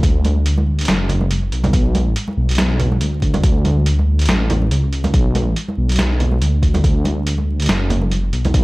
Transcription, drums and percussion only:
0.03 kick, closed hi-hat
0.25 closed hi-hat, high conga
0.46 closed hi-hat
0.58 high conga
0.79 closed hi-hat
0.81 closed hi-hat
0.85 snare, closed hi-hat
0.88 closed hi-hat, high conga
1.09 closed hi-hat, low conga
1.21 high conga
1.31 closed hi-hat
1.52 closed hi-hat
1.64 closed hi-hat, high conga, low conga
1.73 kick, closed hi-hat
1.95 closed hi-hat, high conga
2.16 closed hi-hat
2.28 high conga
2.49 closed hi-hat
2.51 closed hi-hat
2.55 snare, closed hi-hat
2.58 closed hi-hat, high conga
2.80 closed hi-hat, low conga
2.92 high conga
3.01 closed hi-hat
3.22 kick, closed hi-hat
3.34 closed hi-hat, high conga, low conga
3.43 kick, closed hi-hat
3.65 closed hi-hat, high conga
3.86 closed hi-hat
3.99 high conga
4.19 closed hi-hat
4.22 closed hi-hat
4.26 snare, closed hi-hat
4.29 closed hi-hat, high conga
4.50 closed hi-hat, low conga
4.62 high conga
4.71 closed hi-hat
4.93 closed hi-hat
5.04 closed hi-hat, high conga, low conga
5.14 kick, closed hi-hat
5.35 closed hi-hat, high conga
5.56 closed hi-hat
5.68 high conga
5.89 closed hi-hat
5.92 closed hi-hat
5.96 snare, closed hi-hat, high conga
5.99 closed hi-hat
6.20 closed hi-hat, low conga
6.31 high conga
6.42 closed hi-hat
6.63 kick, closed hi-hat
6.74 closed hi-hat, high conga, low conga
6.84 kick, closed hi-hat
7.05 closed hi-hat, high conga
7.27 closed hi-hat
7.38 high conga
7.60 closed hi-hat
7.62 closed hi-hat
7.66 snare, closed hi-hat, high conga
7.69 closed hi-hat
7.90 closed hi-hat, low conga
8.02 high conga
8.12 closed hi-hat
8.33 closed hi-hat
8.45 closed hi-hat, high conga, low conga
8.54 kick, closed hi-hat

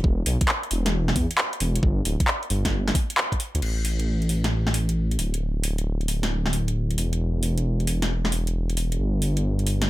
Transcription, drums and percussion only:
0.04 kick
0.26 open hi-hat
0.41 kick, closed hi-hat
0.48 clap
0.63 closed hi-hat
0.71 open hi-hat
0.86 snare, closed hi-hat
1.08 snare
1.16 kick, open hi-hat
1.31 closed hi-hat
1.38 clap
1.53 closed hi-hat
1.60 open hi-hat
1.76 closed hi-hat
1.83 kick
2.05 open hi-hat
2.20 kick, closed hi-hat
2.28 clap
2.43 closed hi-hat
2.50 open hi-hat
2.65 kick, snare, closed hi-hat
2.88 snare, closed hi-hat
2.95 kick, open hi-hat
3.10 closed hi-hat
3.18 clap
3.32 kick, closed hi-hat
3.40 open hi-hat
3.55 closed hi-hat
3.62 crash
3.85 open hi-hat
4.00 closed hi-hat
4.22 closed hi-hat
4.29 open hi-hat
4.44 snare, closed hi-hat
4.67 snare
4.74 open hi-hat
4.89 closed hi-hat
5.11 closed hi-hat
5.19 open hi-hat
5.34 closed hi-hat
5.64 open hi-hat
5.78 closed hi-hat
6.01 closed hi-hat
6.08 open hi-hat
6.23 snare, closed hi-hat
6.46 snare
6.53 open hi-hat
6.68 closed hi-hat
6.91 closed hi-hat
6.98 open hi-hat
7.13 closed hi-hat
7.43 open hi-hat
7.58 closed hi-hat
7.80 closed hi-hat
7.87 open hi-hat
8.02 snare, closed hi-hat
8.25 snare
8.32 open hi-hat
8.47 closed hi-hat
8.70 closed hi-hat
8.77 open hi-hat
8.92 closed hi-hat
9.22 open hi-hat
9.37 closed hi-hat
9.59 closed hi-hat
9.67 open hi-hat
9.82 snare, closed hi-hat

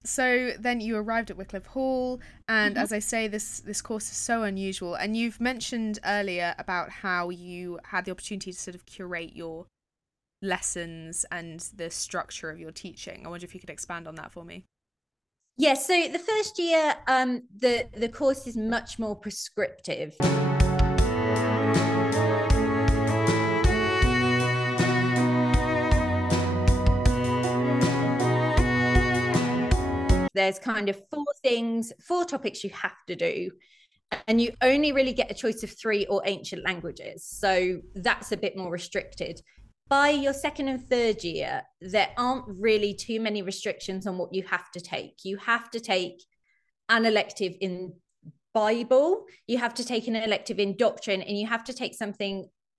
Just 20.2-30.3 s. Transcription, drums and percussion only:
20.22 snare, closed hi-hat
20.60 kick, closed hi-hat
20.79 kick
20.98 kick, closed hi-hat
21.36 closed hi-hat
21.74 snare, closed hi-hat
22.12 closed hi-hat
22.50 kick, closed hi-hat
22.88 kick, closed hi-hat
23.07 closed hi-hat
23.27 snare, closed hi-hat
23.64 kick, closed hi-hat
24.02 kick, closed hi-hat
24.40 closed hi-hat
24.78 snare, closed hi-hat
25.16 closed hi-hat
25.54 kick, closed hi-hat
25.91 kick, closed hi-hat
26.30 snare, closed hi-hat
26.68 kick, closed hi-hat
26.87 kick
27.05 kick, closed hi-hat
27.24 closed hi-hat
27.43 closed hi-hat
27.81 snare, closed hi-hat
28.19 closed hi-hat
28.57 kick, closed hi-hat
28.95 kick, closed hi-hat
29.14 closed hi-hat
29.34 snare, closed hi-hat
29.71 kick, closed hi-hat
30.09 kick, closed hi-hat

